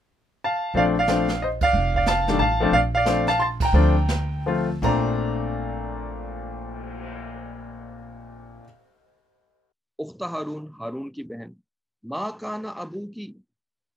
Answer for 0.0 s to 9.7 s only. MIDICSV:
0, 0, Header, 1, 5, 480
1, 0, Start_track
1, 0, Key_signature, -2, "major"
1, 0, Tempo, 329308
1, 1090, Time_signature, 3, 2, 24, 8
1, 4452, Tempo, 343249
1, 5892, Tempo, 371517
1, 6852, Tempo, 386598
1, 12938, End_track
2, 0, Start_track
2, 0, Title_t, "Grand piano"
2, 0, Program_c, 0, 0
2, 647, Note_on_c, 0, 81, 76
2, 658, Note_on_c, 0, 77, 62
2, 1082, Note_off_c, 0, 77, 0
2, 1089, Note_on_c, 0, 53, 65
2, 1106, Note_on_c, 0, 57, 54
2, 1112, Note_on_c, 0, 60, 53
2, 1118, Note_on_c, 0, 62, 72
2, 1122, Note_off_c, 0, 81, 0
2, 1125, Note_on_c, 0, 77, 81
2, 1142, Note_on_c, 0, 74, 60
2, 1198, Note_off_c, 0, 77, 0
2, 1215, Note_off_c, 0, 74, 0
2, 1362, Note_off_c, 0, 53, 0
2, 1370, Note_off_c, 0, 57, 0
2, 1373, Note_off_c, 0, 60, 0
2, 1376, Note_off_c, 0, 62, 0
2, 1443, Note_on_c, 0, 77, 83
2, 1456, Note_on_c, 0, 74, 58
2, 1576, Note_on_c, 0, 53, 54
2, 1583, Note_on_c, 0, 57, 51
2, 1594, Note_on_c, 0, 60, 46
2, 1602, Note_on_c, 0, 62, 59
2, 1845, Note_off_c, 0, 53, 0
2, 1849, Note_off_c, 0, 57, 0
2, 1854, Note_off_c, 0, 60, 0
2, 1858, Note_off_c, 0, 62, 0
2, 2030, Note_off_c, 0, 77, 0
2, 2037, Note_off_c, 0, 74, 0
2, 2074, Note_on_c, 0, 75, 68
2, 2097, Note_on_c, 0, 72, 54
2, 2147, Note_off_c, 0, 75, 0
2, 2170, Note_off_c, 0, 72, 0
2, 2372, Note_on_c, 0, 77, 96
2, 2390, Note_on_c, 0, 74, 63
2, 2819, Note_off_c, 0, 74, 0
2, 2837, Note_off_c, 0, 77, 0
2, 2859, Note_on_c, 0, 77, 71
2, 2877, Note_on_c, 0, 74, 59
2, 3021, Note_off_c, 0, 74, 0
2, 3027, Note_off_c, 0, 77, 0
2, 3028, Note_on_c, 0, 81, 86
2, 3059, Note_on_c, 0, 77, 66
2, 3327, Note_on_c, 0, 51, 55
2, 3334, Note_on_c, 0, 55, 56
2, 3341, Note_on_c, 0, 57, 53
2, 3352, Note_on_c, 0, 62, 68
2, 3465, Note_off_c, 0, 81, 0
2, 3479, Note_off_c, 0, 51, 0
2, 3482, Note_off_c, 0, 55, 0
2, 3483, Note_off_c, 0, 77, 0
2, 3486, Note_off_c, 0, 57, 0
2, 3487, Note_on_c, 0, 81, 88
2, 3492, Note_off_c, 0, 62, 0
2, 3521, Note_on_c, 0, 77, 69
2, 3796, Note_on_c, 0, 53, 72
2, 3808, Note_on_c, 0, 57, 70
2, 3823, Note_on_c, 0, 60, 65
2, 3827, Note_on_c, 0, 62, 71
2, 3953, Note_off_c, 0, 53, 0
2, 3953, Note_off_c, 0, 77, 0
2, 3960, Note_off_c, 0, 57, 0
2, 3967, Note_off_c, 0, 60, 0
2, 3969, Note_off_c, 0, 62, 0
2, 3982, Note_off_c, 0, 81, 0
2, 3984, Note_on_c, 0, 77, 97
2, 4006, Note_on_c, 0, 74, 69
2, 4057, Note_off_c, 0, 77, 0
2, 4079, Note_off_c, 0, 74, 0
2, 4295, Note_on_c, 0, 77, 85
2, 4329, Note_on_c, 0, 74, 72
2, 4453, Note_on_c, 0, 53, 46
2, 4460, Note_on_c, 0, 57, 47
2, 4467, Note_on_c, 0, 60, 49
2, 4480, Note_on_c, 0, 62, 49
2, 4717, Note_off_c, 0, 53, 0
2, 4721, Note_off_c, 0, 57, 0
2, 4725, Note_off_c, 0, 60, 0
2, 4731, Note_off_c, 0, 62, 0
2, 4743, Note_off_c, 0, 74, 0
2, 4762, Note_off_c, 0, 77, 0
2, 4767, Note_on_c, 0, 81, 92
2, 4783, Note_on_c, 0, 77, 71
2, 4920, Note_off_c, 0, 81, 0
2, 4928, Note_off_c, 0, 77, 0
2, 4929, Note_on_c, 0, 84, 86
2, 4959, Note_on_c, 0, 81, 72
2, 4999, Note_off_c, 0, 84, 0
2, 5029, Note_off_c, 0, 81, 0
2, 5248, Note_on_c, 0, 82, 79
2, 5282, Note_on_c, 0, 79, 67
2, 5411, Note_on_c, 0, 53, 64
2, 5415, Note_on_c, 0, 57, 54
2, 5427, Note_on_c, 0, 62, 65
2, 5428, Note_on_c, 0, 60, 54
2, 5683, Note_off_c, 0, 53, 0
2, 5685, Note_off_c, 0, 57, 0
2, 5691, Note_off_c, 0, 60, 0
2, 5691, Note_off_c, 0, 62, 0
2, 6323, Note_off_c, 0, 82, 0
2, 6338, Note_off_c, 0, 79, 0
2, 6380, Note_on_c, 0, 53, 56
2, 6386, Note_on_c, 0, 57, 50
2, 6389, Note_on_c, 0, 60, 46
2, 6402, Note_on_c, 0, 65, 64
2, 6647, Note_off_c, 0, 53, 0
2, 6649, Note_off_c, 0, 57, 0
2, 6651, Note_off_c, 0, 60, 0
2, 6657, Note_off_c, 0, 65, 0
2, 6847, Note_on_c, 0, 46, 62
2, 6865, Note_on_c, 0, 57, 52
2, 6871, Note_on_c, 0, 60, 52
2, 6873, Note_on_c, 0, 82, 82
2, 6890, Note_on_c, 0, 62, 63
2, 11541, Note_off_c, 0, 82, 0
2, 11565, Note_off_c, 0, 46, 0
2, 11582, Note_off_c, 0, 57, 0
2, 11589, Note_off_c, 0, 60, 0
2, 11608, Note_off_c, 0, 62, 0
2, 12938, End_track
3, 0, Start_track
3, 0, Title_t, "Upright bass"
3, 0, Program_c, 1, 32
3, 1076, Note_on_c, 1, 34, 67
3, 2464, Note_off_c, 1, 34, 0
3, 2525, Note_on_c, 1, 29, 73
3, 3429, Note_off_c, 1, 29, 0
3, 3483, Note_on_c, 1, 33, 73
3, 3932, Note_off_c, 1, 33, 0
3, 3960, Note_on_c, 1, 34, 74
3, 5339, Note_off_c, 1, 34, 0
3, 5390, Note_on_c, 1, 38, 79
3, 6796, Note_off_c, 1, 38, 0
3, 6843, Note_on_c, 1, 34, 74
3, 11511, Note_off_c, 1, 34, 0
3, 12938, End_track
4, 0, Start_track
4, 0, Title_t, "Cymbal swell"
4, 7159, Note_on_c, 9, 59, 42
4, 9630, Note_off_c, 9, 59, 0
4, 12938, End_track
5, 0, Start_track
5, 0, Title_t, "Drums"
5, 1089, Note_on_c, 9, 25, 41
5, 1567, Note_on_c, 9, 44, 58
5, 1570, Note_on_c, 9, 38, 54
5, 1713, Note_off_c, 9, 44, 0
5, 1716, Note_off_c, 9, 38, 0
5, 1870, Note_on_c, 9, 38, 38
5, 2016, Note_off_c, 9, 38, 0
5, 2344, Note_on_c, 9, 51, 60
5, 2351, Note_on_c, 9, 36, 69
5, 2490, Note_off_c, 9, 51, 0
5, 2496, Note_off_c, 9, 36, 0
5, 2535, Note_off_c, 9, 25, 0
5, 2535, Note_on_c, 9, 25, 43
5, 2831, Note_on_c, 9, 36, 48
5, 2977, Note_off_c, 9, 36, 0
5, 3007, Note_on_c, 9, 44, 56
5, 3010, Note_on_c, 9, 38, 61
5, 3153, Note_off_c, 9, 44, 0
5, 3156, Note_off_c, 9, 38, 0
5, 3318, Note_on_c, 9, 38, 35
5, 3464, Note_off_c, 9, 38, 0
5, 3977, Note_off_c, 9, 25, 0
5, 3977, Note_on_c, 9, 25, 41
5, 4458, Note_on_c, 9, 44, 54
5, 4461, Note_on_c, 9, 38, 59
5, 4598, Note_off_c, 9, 44, 0
5, 4601, Note_off_c, 9, 38, 0
5, 4753, Note_on_c, 9, 38, 36
5, 4893, Note_off_c, 9, 38, 0
5, 5219, Note_on_c, 9, 36, 74
5, 5221, Note_on_c, 9, 51, 69
5, 5359, Note_off_c, 9, 36, 0
5, 5361, Note_off_c, 9, 51, 0
5, 5399, Note_off_c, 9, 25, 0
5, 5399, Note_on_c, 9, 25, 42
5, 5892, Note_on_c, 9, 44, 57
5, 5894, Note_on_c, 9, 38, 61
5, 6021, Note_off_c, 9, 44, 0
5, 6024, Note_off_c, 9, 38, 0
5, 6847, Note_on_c, 9, 36, 45
5, 6849, Note_on_c, 9, 49, 51
5, 6971, Note_off_c, 9, 36, 0
5, 6974, Note_off_c, 9, 49, 0
5, 7363, Note_off_c, 9, 25, 0
5, 12938, End_track
0, 0, End_of_file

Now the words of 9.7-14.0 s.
اختہ ہارون ہارون کی بہن۔ ماں کانا ابو کی